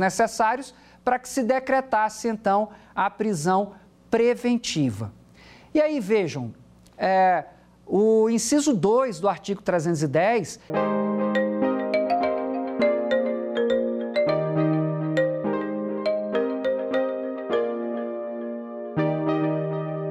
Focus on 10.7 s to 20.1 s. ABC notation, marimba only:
X:1
M:4/4
L:1/16
Q:"Swing 16ths" 1/4=102
K:Eb
V:1 name="Marimba"
z4 c4 e f e4 d2 | c3 B c3 d e6 c2- | c2 z2 e2 B2 c2 c4 B2- | B12- B2 z2 |]